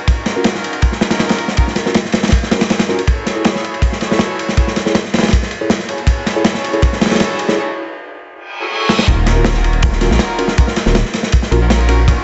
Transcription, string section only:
0.08 C#4 D#4 F4 F#4 A#4
1.01 C#4 D#4 F4 F#4 A#4
1.57 C#4 D#4 F4 F#4 A#4
2.89 C#4 D#4 F4 F#4 A#4
3.08 E4 F#4 G#4 A4 C#5
4.01 E4 F#4 G#4 A4 C#5
4.57 E4 F#4 G#4 A4 C#5
5.89 E4 F#4 G#4 A4 C#5
6.08 E4 F#4 G#4 A4 C#5
7.01 E4 F#4 G#4 A4 C#5
7.58 E4 F#4 G#4 A4 C#5
8.61 E4 F#4 G#4 A4 C#5
8.70 E4 F#4 G#4 A4 C#5
9.07 C#4 D#4 F4 F#4 A#4
10.01 C#4 D#4 F4 F#4 A#4
10.58 C#4 D#4 F4 F#4 A#4
11.61 C#4 D#4 F4 F#4 A#4
11.70 C#4 D#4 F4 F#4 A#4
12.08 C#4 D#4 F4 F#4 A#4

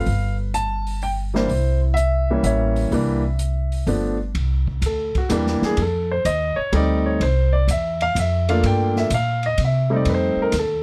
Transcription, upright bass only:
0.06 G1
1.49 C2
2.43 A1
2.91 C2
3.87 G1
4.35 C2
4.82 D2
5.15 muted upright bass stroke
5.30 E2
5.62 muted upright bass stroke
5.77 F2
6.25 D#2
6.57 muted upright bass stroke
6.72 D2
7.20 C2
7.67 E2
8.15 F2
8.63 G2
9.10 A#2
9.58 C3
10.05 F2
10.36 muted upright bass stroke
10.52 D#2

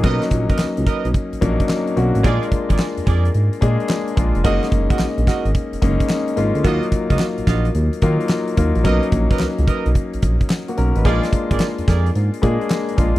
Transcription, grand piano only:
0.03 F#3 A#3 C#4 D#4
1.41 F#3 A#3 C#4 D4
1.49 D#4
1.96 F#3 A#3 C#4 F#4
2.23 G#3 A#3 D4 F4
3.61 G#3 A#3 D4 G#4
4.16 G#3 A#3 D4 F4
4.44 G#3 A#3 C#4 D#4
5.82 G#3 A#3 C#4 D#4
6.36 G#3 A#3 C#4 F4
6.64 F#3 A#3 D#4 F4
8.02 F#3 A#3 D#4 F4
8.57 F#3 A#3 D#4 F4
8.84 F#3 A#3 C#4 D#4
10.68 A#3 F#4
10.78 C#4 A#4
10.96 D#4 B4
11.05 G#3 A#3 D4 F4
12.42 G#3 A#3 D4 G#4
12.97 G#3 A#3 D4 F4

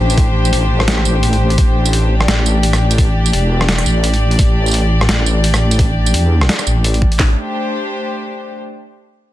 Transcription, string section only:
Already playing: A3 D4 G4 C5
2.18 D5
7.19 A3
7.25 D4
7.31 G4 C5

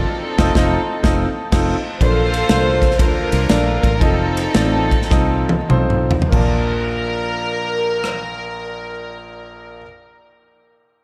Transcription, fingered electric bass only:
0.39 F1
0.55 F1
1.04 F1
1.52 F1
2.01 A#1
2.50 C2
2.99 D2
3.33 C2
3.50 A#1
3.84 A1
4.01 F1
4.55 A1
5.11 C2
5.70 B1
6.32 A#1

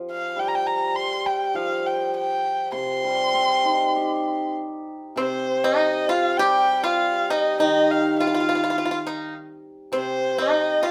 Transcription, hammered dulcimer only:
Already playing: F3
0.36 G3
1.55 F3
2.72 C3
3.04 G3
3.33 C4
3.64 D#4
3.95 G4
5.16 C3
6.39 G3
7.59 D#3
9.92 C3

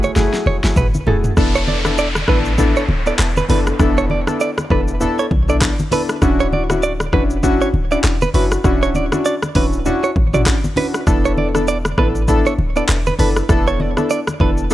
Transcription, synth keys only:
Already playing: A3 E4 F#4 G#4
0.16 A3 E4 F#4 G#4
0.64 A3 E4 F#4 G#4
1.07 A3 E4 F#4 G#4
1.37 B3 D4 E4 A4
1.85 B3 D4 E4 A4
2.28 B3 D4 E4 A4
2.58 B3 D4 E4 A4
3.06 B3 D4 E4 A4
3.49 B3 D4 E4 A4
3.79 B3 D4 E4 A4
4.27 B3 D4 E4 A4
4.70 B3 D4 E4 A4
5.00 B3 D4 E4 A4
5.48 B3 D4 E4 A4
5.91 B3 D4 E4 A4
6.22 C#4 D4 E4 F#4
6.70 C#4 D4 E4 F#4
7.13 C#4 D4 E4 F#4
7.43 C#4 D4 E4 F#4
7.91 C#4 D4 E4 F#4
8.34 C#4 D4 E4 F#4
8.64 C#4 D4 E4 F#4
9.12 C#4 D4 E4 F#4
9.55 C#4 D4 E4 F#4
9.85 C#4 D4 E4 F#4
10.33 C#4 D4 E4 F#4
10.77 C#4 D4 E4 F#4
11.07 B3 D4 E4 A4
11.54 B3 D4 E4 A4
11.98 B3 D4 E4 A4
12.28 B3 D4 E4 A4
12.76 B3 D4 E4 A4
13.19 B3 D4 E4 A4
13.49 B3 D4 E4 A4
13.97 B3 D4 E4 A4
14.40 B3 D4 E4 A4
14.71 B3 D4

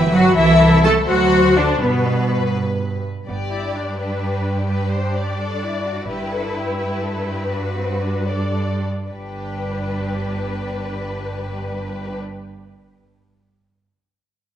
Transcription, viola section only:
0.13 F#4
0.36 E4
0.84 A4
1.08 F#4
1.56 D4
1.82 B3
3.28 B3
3.50 E4
3.75 D4
4.68 D4
6.08 E4
7.51 D4
7.76 C4
8.02 D4
8.28 D4
9.10 D4

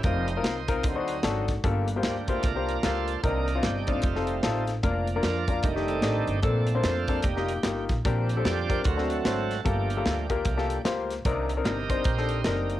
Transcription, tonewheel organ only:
0.05 G3 A#3 D#4 C5 D#5
0.85 F#3 C4 D#4
2.06 A#3 D4 G4
2.29 A3 A#3 F4
2.44 D4 F4 A#4
2.85 F4 A4 C5
3.25 D#3 A#3 D4 D#4 A#4
3.64 G4
3.89 A3 C4 F4
4.05 G3 A3 D#4
4.83 F3 A#3 D4
5.24 F4 A#4 D5
5.63 D#3 G3 A3 D4 D#4 A#4
5.88 C4 D#4 A4
6.27 G4
6.43 A3 C4 D4 A4
6.83 F4 A4 C5
7.22 G3 A#3 D#4 G4
8.05 G3 C4 D4
8.44 F4 G4 D5
8.84 F#3 A3 C4 F#4 A#4
9.09 C4 F#4 A4
9.65 F3 A3 A#3 D4 G4
10.45 F3 A3 A#3
11.25 D#3 A#3 D4
11.64 G4 A#4 D#5
12.06 D#4 G4 C5
12.46 A#4
12.70 A#3 D#4 G4

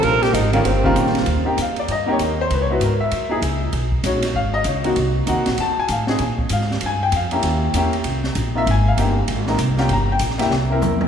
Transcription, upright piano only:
Already playing: F3 G3 A#3 C#4 F4
0.53 D#3 G3 A#3 C#4 F4
0.84 C#3 D#3 G3 A#3 F4
1.45 A#3 C4 D#4 G4
1.62 F5
1.79 D5
1.91 D#5
2.06 A#3 C4 D#4 G4
2.12 C#5
2.23 A#4
2.41 C5
2.53 B4
2.62 C#5
2.70 B3 D#4 E4 F#4 B4
2.84 A#4
3.00 E5
3.29 A#3 D#4 E4 G#4
4.04 G#3 C#4 D#4 F#4 C#5
4.36 F5
4.54 D#5
4.68 C#5
4.83 A#3 C4 D#4 F#4
5.26 A#3 C4 D#4 F#4 F#5
5.60 A5
5.80 G#5
5.92 F5
6.08 C4 C#4 D#4 G#4
6.53 F5
6.86 G#5
7.03 G5
7.16 F5
7.32 A#3 C#4 E4 G4
7.75 A#3 C#4 E4 G4
8.55 A#3 C4 D#4 F4 E5
8.71 G#5
8.88 F5
8.98 A#3 C4 D#4 G4
9.47 A#3 C4 D#4 A#4
9.77 A#3 C#4 F4 G4
9.81 G5
9.93 A#5
10.12 G5
10.38 A#3 C4 E4 G4
10.70 A#3 C4 E4 A#4

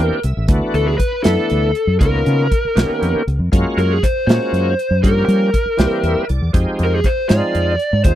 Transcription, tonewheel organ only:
Already playing: E3 A#3 C4 D4 G4
0.00 G5
0.23 E5
0.48 E3 A3 B3 D4 F#4
1.23 E3 A3 B3 D4 E4
2.00 D#3 A#3 B3 C#4 F4
2.75 D#3 A#3 B3 C#4 G4
3.52 G#3 A#3 C#4 F4 F#4
4.28 G#3 A#3 C#4 F4 F#4
5.03 F3 G3 A#3 C#4 G4
5.77 E3 G3 A#3 C4 G4
6.04 E5
6.29 D5
6.53 F3 G#3 C4 D#4 G4
7.28 F3 G#3 C4 D#4 F4
8.04 F3 G#3 C4 D#4 F4

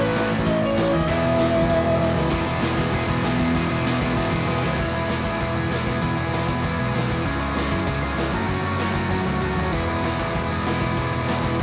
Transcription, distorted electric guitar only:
Already playing: A2 E3 A3 C#4 E4
1.07 E3 G#3 B3 E4
2.30 E3 G#3 B3 E4
2.46 E3 G#3 B3 E4
2.61 E3 G#3 B3 E4
2.77 E3 G#3 B3 E4
2.91 E3 G#3 B3 E4
3.07 E3 G#3 B3 E4
3.23 E3 G#3 B3 E4
3.38 E3 G#3 B3 E4
3.54 E3 G#3 B3 E4
3.69 E3 G#3 B3 E4
3.85 E3 G#3 B3 E4
4.00 E3 G#3 B3 E4
4.16 E3 G#3 B3 E4
4.32 E3 G#3 B3 E4
4.47 E3 G#3 B3 E4
4.62 E3 G#3 B3 E4
4.78 E3 G#3 B3 E4
4.93 E3 G#3 B3 E4
5.10 E3 G#3 B3 E4
5.25 E3 G#3 B3 E4
5.41 E3 G#3 B3 E4
5.56 E3 G#3 B3 E4
5.71 E3 G#3 B3 E4
5.86 E3 G#3 B3 E4
6.01 E3 G#3 B3 E4
6.16 E3 G#3 B3 E4
6.31 E3 G#3 B3 E4
6.48 E3 G#3 B3 E4
6.64 E3 G#3 B3 E4
6.79 E3 G#3 B3 E4
6.94 E3 G#3 B3 E4
7.10 E3 G#3 B3 E4
7.25 C#3 G#3 C#4 E4
7.40 C#3 G#3 C#4 E4
7.55 C#3 G#3 C#4 E4
7.70 C#3 G#3 C#4 E4
7.86 C#3 G#3 C#4 E4
8.02 C#3 G#3 C#4 E4
8.17 C#3 G#3 C#4 E4
8.32 F#3 A3 C#4 F#4
8.47 F#3 A3 C#4 F#4
8.63 F#3 A3 C#4 F#4
8.79 F#3 A3 C#4 F#4
8.94 F#3 A3 C#4 F#4
9.09 F#3 A3 C#4 F#4
9.25 F#3 A3 C#4 F#4
9.41 F#3 A3 C#4 F#4
9.56 F#3 A3 C#4 F#4
9.71 E3 G#3 B3 E4
9.88 E3 G#3 B3 E4
10.03 E3 G#3 B3 E4
10.20 E3 G#3 B3 E4
10.35 E3 G#3 B3 E4
10.50 E3 G#3 B3 E4
10.66 E3 G#3 B3 E4
10.82 E3 G#3 B3 E4
10.98 E3 G#3 B3 E4
11.13 E3 G#3 B3 E4
11.28 E3 G#3 B3 E4
11.43 E3 G#3 B3 E4
11.60 E3

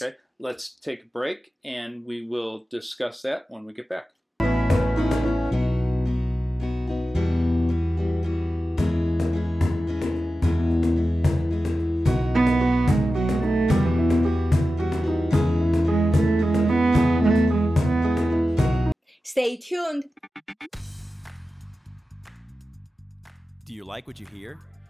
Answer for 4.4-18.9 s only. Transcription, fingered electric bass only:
Already playing: A1
5.51 B1
7.15 E2
8.78 E2
10.42 E2
12.06 B1
13.70 E2
15.32 E2
16.95 E2
18.58 B1

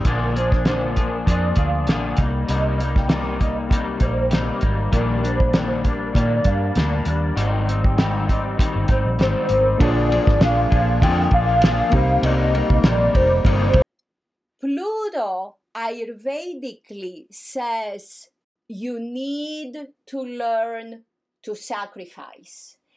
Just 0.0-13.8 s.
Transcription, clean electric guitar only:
0.05 A#2 D3 F3 A#3 D4 G#4
0.35 F3 A#3 D4 G#4
0.66 A#2 D3 F3 A#3 D4 G#4
0.96 F3 A#3 D4 G#4
1.26 F3 A#3 D4 G#4
1.56 F3 A#3 D4 G#4
1.87 A#2 D3 F3 A#3 D4 G#4
2.18 G3 A#3 D#4
2.48 C3 G3 A#3 D#4
2.78 G3 A#3 D#4
3.08 C3 G3 A#3 D#4
3.38 G3 A#3 D#4
3.69 C3 G3 A#3 D#4
4.00 G3 A#3 D#4
4.30 C3 G3 A#3 D#4
4.61 G3 A#3 D#4
4.91 A#2 D#3 G3 A#3 D4
5.22 G3 A#3 D4
5.53 A#2 D#3 G3 A#3 D4
5.83 G3 A#3 D4
6.13 D#3 G3 A#3 D4
6.44 G3 A#3 D4
6.75 A#2 G3 A#3 D4
7.05 G3 A#3 D4
7.36 G#2 D#3 G3 C4 D#4
7.66 G3 C4 D#4
7.97 G#2 D#3 G3 C4 D#4
8.27 G3 C4 D#4
8.57 D#3 G3 C4 D#4
8.88 G3 C4 D#4
9.18 G#2 D#3 G3 C4 D#4
9.48 G3 C4 D#4
9.79 A#2 D3 F3 A#3 D4 G#4
10.10 F3 A#3 D4 G#4
10.40 F3 A#3 D4 G#4
10.70 F3 A#3 D4 G#4
11.01 A#2 D3 F3 A#3 D4 G#4
11.32 F3 A#3 D4 G#4
11.61 F3 A#3 D4 G#4
11.92 G3 A#3 D#4
12.22 C3 G3 A#3 D#4
12.53 G3 A#3 D#4
12.83 C3 G3 A#3 D#4
13.13 G3 A#3 D#4
13.44 C3 G3 A#3 D#4
13.74 G3 A#3 D#4

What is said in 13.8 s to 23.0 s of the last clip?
Pluto Ayurvedically says you need to learn to sacrifice